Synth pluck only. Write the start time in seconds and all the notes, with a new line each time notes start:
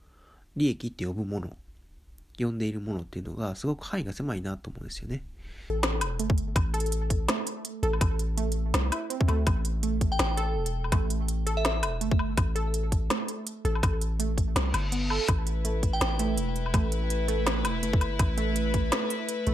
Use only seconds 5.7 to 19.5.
Already playing: A4
6.19 A3
6.74 A4
7.28 A3
7.83 A4
8.37 A3
8.92 E4
9.10 C4
9.28 A3
9.83 A3
10.37 A4
10.92 A3
11.47 A4
12.01 A3
12.55 A4
13.10 A3
13.65 A4
14.19 A3
14.92 B3
15.10 A4
15.65 A3
16.19 A3
16.74 A3
17.28 A3
17.83 A3
18.37 A3
18.92 A3
19.47 A3